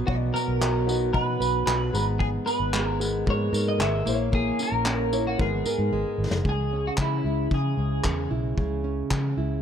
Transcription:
Already playing: F#3 B3 D#4 F#4 D#5
0.06 B1 B2 B3 F#4 D5, kick
0.15 D#5
0.34 B3 A#4, tambourine
0.48 B1
0.61 F#3, clap
0.87 B3 D#4 F#4 D#5, tambourine
1.13 B2 B3 F#4 B4 D#5, kick
1.40 B1 B4, tambourine
1.66 B1 F#3 B4, clap
1.93 G#1 G#2 G#3 B3 A#5, tambourine
2.19 G#2 G#4, kick
2.46 B3 B4, tambourine
2.60 G#1
2.74 G#3, clap
2.83 A#4
2.99 G#3 B3 A#4, tambourine
3.26 G#2 G#3 A#3 A#4, kick
3.30 B3 C#5
3.53 G#2 A#4, tambourine
3.69 D#5
3.78 G#1 G#3 E5, clap
4.05 A#1 A#3 E4 C5, tambourine
4.14 C#5
4.32 A#3 G#4, kick
4.59 C#4 A#4, tambourine
4.72 A#1
4.86 C#4, clap
5.11 A#3 E4 C#5, tambourine
5.27 F#4
5.38 G#1 G#2 G#3 B3 G#4 A#4, kick
5.65 A#4, muted fingered electric bass stroke, tambourine
5.78 G#2
5.92 G#1 G#3
6.18 G#1
6.31 F#1, snare
6.45 C#2 C#3 G#4, kick
6.73 C#4
6.87 F#4
6.98 C#3 G#3 E4, kick, clap
7.24 C#2 E4
7.51 C#3 G#4, kick
7.77 C#2 C#4
8.04 E2 G#3, kick, clap
8.31 B1 E4
8.58 C#2 C#3 G#4, kick
8.84 C#4
9.11 C#3 G#3, kick, clap
9.37 C#2 E4

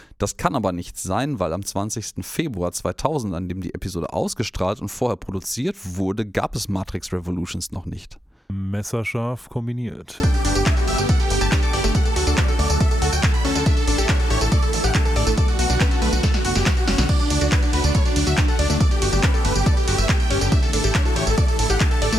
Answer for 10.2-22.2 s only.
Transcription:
10.23 D3 A3 B3 D4 G4 G5, kick, closed hi-hat, tambourine
10.34 G4, closed hi-hat, tambourine
10.45 G1 D4 G4, open hi-hat
10.55 G1 G4, closed hi-hat, tambourine
10.66 D4 E5, kick, clap, closed hi-hat, tambourine
10.77 F#4 G4, closed hi-hat, tambourine
10.87 G1 G4 E5, open hi-hat
10.98 G1 G4, closed hi-hat, tambourine
11.09 A4 F#5, kick, closed hi-hat, tambourine
11.20 G4, closed hi-hat, tambourine
11.30 G1 G4, open hi-hat
11.41 G1 G4 A5, closed hi-hat, tambourine
11.52 D4 G4, kick, clap, closed hi-hat, tambourine
11.63 A4 D6, closed hi-hat, tambourine
11.73 G1 G4 D5, open hi-hat
11.84 G1 A3 G4, closed hi-hat, tambourine
11.95 F#3 A3 F#4 A4 F#5, kick, closed hi-hat, tambourine
12.05 A4, closed hi-hat, tambourine
12.16 D2 F#4 A4, open hi-hat
12.27 D2 D4 A4, closed hi-hat, tambourine
12.37 C#4 D5, kick, clap, closed hi-hat, tambourine
12.48 A4, closed hi-hat, tambourine
12.59 D2 A3 D5, open hi-hat
12.70 D2 A4, closed hi-hat, tambourine
12.80 A4 E5, kick, closed hi-hat, tambourine
12.91 A4, closed hi-hat, tambourine
13.02 D2 F#4 A4, open hi-hat
13.12 D2 G5, tambourine
13.23 A4, kick, clap, closed hi-hat, tambourine
13.34 B5, closed hi-hat, tambourine
13.45 D2 C#4 A4, open hi-hat
13.55 D2 D3 A4, closed hi-hat, tambourine
13.66 D3 E3 D4 E4 E5, kick, closed hi-hat, tambourine
13.77 A4, closed hi-hat, tambourine
13.87 A1 D4 A4, open hi-hat
13.98 A1 G4 A4, closed hi-hat, tambourine
14.09 D4 C#5, kick, clap, closed hi-hat, tambourine
14.20 F#4 A4, closed hi-hat, tambourine
14.30 A1 G4 C#5, open hi-hat
14.41 A1 A4, closed hi-hat, tambourine
14.52 A4 D5, kick, closed hi-hat, tambourine
14.62 A4, closed hi-hat, tambourine
14.73 A1 A4, open hi-hat
14.84 A1 G4 F#5, closed hi-hat, tambourine
14.95 D4 A4, kick, clap, closed hi-hat, tambourine
15.05 A4 A5, closed hi-hat, tambourine
15.16 A1 A4 D5, open hi-hat
15.27 A1 A3 A4, closed hi-hat, tambourine
15.37 D3 B3 F#4 A4 D5, kick, closed hi-hat, tambourine
15.48 F#4, closed hi-hat, tambourine
15.59 B1 F#4, open hi-hat
15.70 B1 D4 F#4, closed hi-hat, tambourine
15.80 C#4 B4, kick, clap, closed hi-hat, tambourine
15.91 F#4 A4, closed hi-hat, tambourine
16.02 B1 A3 B4, open hi-hat
16.13 B1 F#4, closed hi-hat, tambourine
16.23 A4, kick, snare, closed hi-hat, tambourine
16.34 F#4, snare, closed hi-hat, tambourine
16.45 F#1 F#4, open hi-hat
16.55 F#1 G4, snare, closed hi-hat, tambourine
16.66 F#4, kick, snare, clap, closed hi-hat, tambourine
16.77 F#4, closed hi-hat, tambourine
16.88 F#1 C#4 F#4, snare, open hi-hat
16.98 B1 D3 F#4, snare, tambourine
17.09 D3 F#3 A3 D4 F#4 D5, kick, closed hi-hat, tambourine, crash
17.20 D4, closed hi-hat, tambourine
17.30 D2 D4, open hi-hat, ride
17.41 D2 D4 F#4, closed hi-hat, tambourine
17.52 D4 B4, kick, clap, closed hi-hat, tambourine
17.63 D4 F#4, closed hi-hat, tambourine
17.73 D2 F#4 B4, open hi-hat, ride
17.84 D2 D4, closed hi-hat, tambourine
17.95 A4 C#5, kick, closed hi-hat, tambourine
18.05 D4, closed hi-hat, tambourine
18.16 D2 D4, open hi-hat, ride
18.27 D2 F#4 E5, closed hi-hat, tambourine
18.38 D4, kick, clap, closed hi-hat, tambourine
18.48 A4 F#5, closed hi-hat, tambourine
18.59 D2 D4 D5, open hi-hat, ride
18.70 D2 A3 D4, closed hi-hat, tambourine
18.80 B3 G4 A4 D5, kick, closed hi-hat, tambourine
18.91 G4, closed hi-hat, tambourine
19.02 G1 F#4 G4, open hi-hat, ride
19.12 G1 D4 G4, closed hi-hat, tambourine
19.23 C#4 B4, kick, clap, closed hi-hat, tambourine
19.34 G4 A4, closed hi-hat, tambourine
19.45 G1 A3 B4, open hi-hat, ride
19.55 G1 G4, closed hi-hat, tambourine
19.66 A4 D5, kick, closed hi-hat, tambourine
19.77 G4, closed hi-hat, tambourine
19.87 G1 F#4 G4, open hi-hat, ride
19.98 G1 E5, closed hi-hat, tambourine
20.09 G4, kick, clap, closed hi-hat, tambourine
20.20 G5, closed hi-hat, tambourine
20.30 G1 C#4 G4, open hi-hat, ride
20.41 G1 D3 G4, closed hi-hat, tambourine
20.52 E3 D4 E4 E5, kick, closed hi-hat, tambourine
20.63 A4, closed hi-hat, tambourine
20.73 A1 D4 A4, open hi-hat, ride
20.84 A1 G4 A4, closed hi-hat, tambourine
20.95 D4 C#5, kick, clap, closed hi-hat
21.05 F#4 A4, closed hi-hat, tambourine
21.16 A1 G4 C#5, open hi-hat, ride
21.27 A1 A4, closed hi-hat, tambourine
21.37 A4 D5, kick, closed hi-hat, tambourine
21.48 A4, closed hi-hat, tambourine
21.59 A1 A4, open hi-hat, ride
21.70 A1 G4 F#5, closed hi-hat, tambourine
21.80 D4 A4, kick, clap, closed hi-hat, tambourine
21.91 A4 A5, closed hi-hat, tambourine
22.02 A1 A4 D5, open hi-hat, ride
22.12 A1 A3 A4, closed hi-hat, tambourine

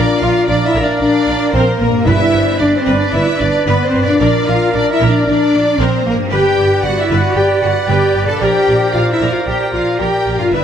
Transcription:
Already playing: A#2 D4 F4 A#4 D5 F5
0.20 A#1 F4 A#4 F5
0.47 A#1 D4 F4 D5
0.65 E4 E5
0.74 A#1 A#4
0.83 D4 D5
1.00 A#1 D4 A#4 D5
1.27 A#1 F4
1.53 A#1 C4 A#4 C5
1.79 A#1 A#3 A#4
1.89 G2
1.93 D4
1.98 G4
2.03 G1 B4 D5 E5
2.07 G2 E4 B4 D5 E5
2.33 G1 B4 C5
2.59 G1 D4 G4 D5
2.78 C4 C5
2.86 G1 B4
2.95 D4 D5
3.13 G1 E4 B4 E5
3.40 G1 D4 G4 D5
3.67 G1 B3 B4
3.84 C4 C5
3.89 C4
3.94 G1 B4
4.03 A#2 D4 D5
4.07 D4
4.12 F4
4.17 A#1 A#4 D5
4.21 D4 A#4 D5
4.46 A#1 F4 A#4 F5
4.73 A#1 D4 F4 D5
4.91 E4 E5
5.01 A#1 A#4
5.08 D4 D5
5.26 A#1 D4 A#4 D5
5.31 D5
5.53 A#1 F4
5.78 A#1 C4 A#4 C5
6.05 A#1 A#3 A#4
6.13 G2
6.18 D4
6.22 G4
6.27 B4
6.31 G1 G4 B4 D5 G5
6.58 G1 B4
6.84 G1 F#4 G4 D5 F#5
6.99 E4 E5
7.06 G1 E4
7.11 B4
7.18 F#4 F#5
7.36 G1 G4 B4 G5
7.61 G1 F#4 G4 F#5
7.87 G1 G4 B4 G5
8.15 G1 B4
8.23 A#2
8.27 D4 A4 A5
8.32 F4
8.37 A#4 G5
8.41 A#1 G4 A#4 C5 G5
8.68 A#1 A#4
8.93 A#1 F4 F5
9.12 E4 E5
9.20 A#1 A#4
9.28 F4 F5
9.32 F4
9.46 A#1 G4 A#4 G5
9.73 A#1 F4 F5
9.99 A#1 G4 A#4 G5
10.26 A#1 A#4
10.34 G2 F5
10.39 D4 F4 F5
10.44 G4
10.48 G1 B4 D5 E5
10.52 E4 B4 D5 E5

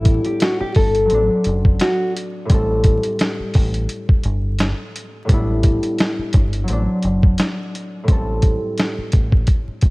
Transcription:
Already playing: A1 A2 G3 B3 D4 E4
0.05 kick, closed hi-hat
0.25 G4, closed hi-hat
0.40 F#4, snare, closed hi-hat
0.60 G4, muted fingered electric bass stroke
0.75 G1 A4, kick, open hi-hat
0.95 closed hi-hat
1.06 F#3
1.10 A1 C4, closed hi-hat
1.14 D4
1.31 muted fingered electric bass stroke
1.44 F#1, closed hi-hat
1.65 kick
1.79 F#4, snare, closed hi-hat
2.17 closed hi-hat
2.45 A2 G3
2.50 A1 C4, kick, closed hi-hat
2.54 A4
2.84 kick, closed hi-hat
3.03 closed hi-hat
3.19 snare, closed hi-hat
3.40 muted fingered electric bass stroke
3.54 A1, kick, open hi-hat
3.74 closed hi-hat
3.89 closed hi-hat
4.09 muted fingered electric bass stroke, kick
4.24 G1, closed hi-hat
4.59 snare, closed hi-hat
4.96 closed hi-hat
5.25 A2 G3
5.29 A1 B3 D4, kick, closed hi-hat
5.33 E4
5.63 kick, closed hi-hat
5.83 closed hi-hat
5.98 snare, closed hi-hat
6.19 muted fingered electric bass stroke
6.33 G1, kick, closed hi-hat
6.53 closed hi-hat
6.64 F#3
6.68 A1 C4, closed hi-hat
6.72 D4
6.89 muted fingered electric bass stroke
7.02 F#1, closed hi-hat
7.23 kick
7.38 snare, closed hi-hat
7.75 closed hi-hat
8.03 A2 G3
8.08 A1 C4 A4, kick, closed hi-hat
8.42 kick, closed hi-hat
8.78 snare, closed hi-hat
8.98 muted fingered electric bass stroke
9.12 A1, kick, closed hi-hat
9.32 kick
9.47 kick, closed hi-hat
9.68 muted fingered electric bass stroke
9.81 G1, kick, closed hi-hat

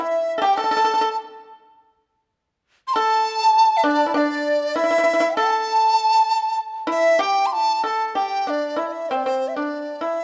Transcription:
0.00 E4 E5
0.38 G4 A4 A5
0.45 G5
0.56 A4 A5
0.62 A4 A5
0.71 A4
0.77 A4
0.84 A4
0.94 A4
1.01 A4
2.87 C6
2.94 A4 A5
3.50 G4
3.77 E5
3.84 D4 D5
4.06 E4
4.14 D4 D5
4.75 E4 E5
4.84 E4
4.91 E4
4.98 E4
5.04 E4
5.13 E4
5.20 E4
5.36 A4 A5
6.87 E4
6.91 E5
7.19 G4 G5
7.46 C6
7.53 A5
7.60 E4
7.84 A4 A5
8.08 A5
8.15 G4 G5
8.47 D4 D5
8.76 E4 E5
8.87 D5
8.92 E5
9.10 C4 C5
9.16 D5
9.24 C4 C5
9.48 E5
9.55 D4 D5
10.01 E4 E5

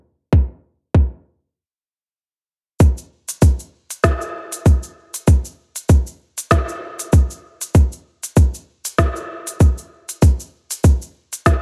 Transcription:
0.33 kick
0.95 kick
2.80 kick, open hi-hat, shaker
2.98 shaker
3.29 open hi-hat, shaker
3.42 kick, open hi-hat, shaker
3.60 shaker
3.90 open hi-hat, shaker
4.04 kick, snare, open hi-hat, shaker
4.21 shaker
4.52 open hi-hat, shaker
4.66 kick, open hi-hat, shaker
4.83 shaker
5.14 open hi-hat, shaker
5.27 kick, open hi-hat, shaker
5.45 shaker
5.76 open hi-hat, shaker
5.89 kick, open hi-hat, shaker
6.07 shaker
6.38 open hi-hat, shaker
6.51 kick, snare, open hi-hat, shaker
6.69 shaker
6.99 open hi-hat, shaker
7.13 kick, open hi-hat, shaker
7.31 shaker
7.61 open hi-hat, shaker
7.75 kick, open hi-hat, shaker
7.92 shaker
8.23 open hi-hat, shaker
8.37 kick, open hi-hat, shaker
8.54 shaker
8.85 open hi-hat, shaker
8.98 kick, snare, open hi-hat, shaker
9.16 shaker
9.47 open hi-hat, shaker
9.60 kick, open hi-hat, shaker
9.78 shaker
10.09 open hi-hat, shaker
10.22 kick, open hi-hat, shaker
10.40 shaker
10.71 open hi-hat, shaker
10.84 kick, open hi-hat, shaker
11.02 shaker
11.33 open hi-hat, shaker
11.46 kick, snare, open hi-hat, shaker

